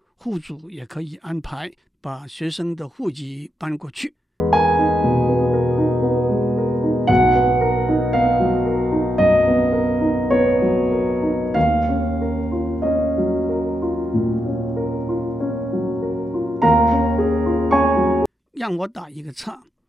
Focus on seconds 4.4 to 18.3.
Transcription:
Already playing: E2 G#3 B3 D#4 A#4 B5
4.53 A#4 G#5
4.78 D#4
5.03 B2
5.29 B3
5.53 A#4
5.78 D#4
6.03 B3
6.29 G#3
6.57 A#4
6.83 D#4
7.07 B1 F#5
7.35 B3
7.61 A#4
7.88 D#4
8.13 B3 F5
8.40 F#3
8.66 A#4
8.92 D#4
9.18 F#2 D#5
9.47 B3
9.73 A#4
10.01 D#4
10.30 B3 C#5
10.61 F#3
10.92 A#4
11.23 D#4
11.54 D#2 F5
11.89 C#4
12.22 A#4
12.52 F4
12.82 C#4 D#5
13.18 F#3
13.49 A#4
13.82 F4
14.14 A#2
14.46 C#4
14.77 A#4
15.09 F4
15.40 C#4
15.73 F#3
16.02 A#4
16.34 F4
16.62 D#2 A#4 F5 A#5
16.92 C#4
17.18 G#4
17.46 F4
17.71 C#4 C#5 G#5 C#6
17.96 F#3
18.22 G#4

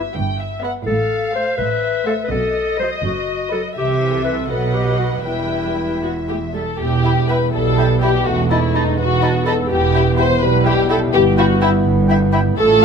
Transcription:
Already playing: E5
0.15 G1 G2 G5
0.40 E5
0.62 B3 B4 E5 F#5
0.86 A1 A2 A4 F5
1.34 A3 C5 F5
1.58 A1 A2 B4 E5
2.06 A3 A4 C5 F5
2.24 B4
2.31 B1 B2 A4 D#5
2.79 F#3 B4 C5 D#5
3.03 F#1 F#2 F#4
3.51 F#3 A4 B4 D#5
3.76 C2 C3 E3 G4 E5
4.13 A4
4.25 B4
4.49 B1 B2 F#3 A4 B4 D#5 F#5
4.74 G4
4.99 F#4
5.26 E1 E2 G3 E4 B4 E5 G5
6.02 B3 F#4
6.28 A3 G4
6.54 G3 A4
6.78 E1 E2 B3 E4 G4
7.04 E4 E5 G5 B5
7.28 E4 B4 E5 G5 B5
7.52 B1 B2 G3 A4
7.78 E4 E5 G5 B5
8.01 E4 G4 E5 G5 B5
8.26 E1 E2 A3 D#4 F#4
8.49 D#4 E4 D#5 A5 B5
8.74 D#4 D#5 A5 B5
8.98 E1 E2 B3 F#4
9.21 D#4 D#5 A5 B5
9.45 D#4 A4 D#5 A5 B5
9.69 E1 E2 B3 E4 G4
9.94 E4 E5 G5 B5
10.18 E4 C5 E5 G5 B5
10.42 B1 B2 G3 B4
10.65 E4 G4 E5 G5 B5
10.89 E4 A4 E5 G5 B5
11.13 G1 G2 B3 G4
11.37 E4 F#4 E5 G5 B5
11.61 E4 E5 G5 B5
11.86 G1 G2
12.08 E4 E5 G5 B5
12.33 E4 E5 G5 B5
12.57 A1 A2 A3 F4 A4
12.81 F4 F5 A5

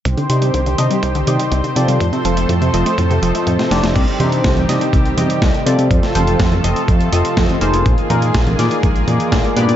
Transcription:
0.05 C2 C3 D#3 C4 G4 C5, kick, closed hi-hat
0.17 D3, closed hi-hat
0.30 C3 D#3 D4 D#4 G4 C5, closed hi-hat
0.42 G3, closed hi-hat
0.54 C2 C3, kick, closed hi-hat
0.66 D3, closed hi-hat
0.78 C3 D#3 D4 D#4 G4 D#5, closed hi-hat
0.91 G3, closed hi-hat
1.03 C2 C3, kick, closed hi-hat
1.15 D3, closed hi-hat
1.27 C3 D#3 D#4 G4 D5 D#5, closed hi-hat
1.40 G3, closed hi-hat
1.52 C2 C3, kick, closed hi-hat
1.64 D3, closed hi-hat
1.76 C3 D#3 F3 C4 F4 A4 D5, closed hi-hat
1.88 C3 G3, closed hi-hat
2.00 F2 A2 F3 A3 A4, kick, closed hi-hat
2.13 C3, closed hi-hat
2.25 F1 F3 C4 F4 A4 C5, closed hi-hat
2.37 A3, closed hi-hat
2.49 F2 A2, kick, closed hi-hat
2.61 C3, closed hi-hat
2.74 F1 F3 C4 F4 A4 D#5, closed hi-hat
2.86 A3, closed hi-hat
2.98 F2 A2, kick, closed hi-hat
3.10 C3, closed hi-hat
3.22 F1 F3 C4 F4 A4 D#5, closed hi-hat
3.35 A3, closed hi-hat
3.47 F2 A2, kick, closed hi-hat
3.59 C3, snare, closed hi-hat
3.71 F1 C3 F3 D4 D#4 G4 D5, snare, closed hi-hat
3.83 F1 A3, snare, closed hi-hat
3.96 C2 D#3 G3 C4 G4, kick, closed hi-hat, crash
4.08 closed hi-hat
4.20 C3 D4 D#4 G4 C5, closed hi-hat, high conga
4.32 closed hi-hat
4.44 C2, kick, snare, closed hi-hat
4.57 closed hi-hat, high conga
4.69 C3 D4 D#4 G4 D#5, snare, closed hi-hat
4.81 closed hi-hat
4.93 C2, kick, closed hi-hat
5.05 closed hi-hat
5.17 C3 D#4 G4 D5 D#5, closed hi-hat, high conga
5.30 closed hi-hat
5.42 C2, kick, snare, closed hi-hat
5.54 closed hi-hat
5.66 C3 F3 C4 F4 A4 D5, closed hi-hat
5.79 C3, closed hi-hat
5.91 F2 C3 F3 A3 F4 A4, kick, closed hi-hat
6.03 snare, closed hi-hat
6.15 F1 F3 C4 F4 A4 C5, closed hi-hat, high conga
6.27 closed hi-hat
6.39 F2, kick, snare, closed hi-hat
6.52 closed hi-hat, high conga
6.64 F1 F3 C4 F4 A4 D#5, closed hi-hat
6.76 closed hi-hat
6.88 F2, kick, closed hi-hat
7.01 closed hi-hat
7.13 F1 F3 C4 F4 A4 D#5, closed hi-hat
7.25 closed hi-hat
7.37 F2, kick, snare, closed hi-hat
7.49 closed hi-hat, high conga
7.61 F1 A#3 D#4 F4 G#4 C5, closed hi-hat
7.74 F1, closed hi-hat
7.86 A#1 D#3 G#3 A#3 G#4, kick, closed hi-hat
7.98 closed hi-hat
8.10 A#2 A#3 D#4 F4 G#4 A#4, closed hi-hat, high conga
8.22 closed hi-hat
8.35 A#1, kick, snare, closed hi-hat
8.47 closed hi-hat, high conga
8.59 A#2 A#3 D#4 F4 G#4 D5, snare, closed hi-hat
8.71 closed hi-hat
8.83 A#1, kick, closed hi-hat
8.96 closed hi-hat
9.08 A#2 A#3 D#4 F4 G#4 D5, closed hi-hat, high conga
9.20 closed hi-hat
9.32 A#1, kick, snare, closed hi-hat
9.44 closed hi-hat
9.56 G2 A#2 B3 D4 G4 D5, closed hi-hat
9.69 A#2, closed hi-hat

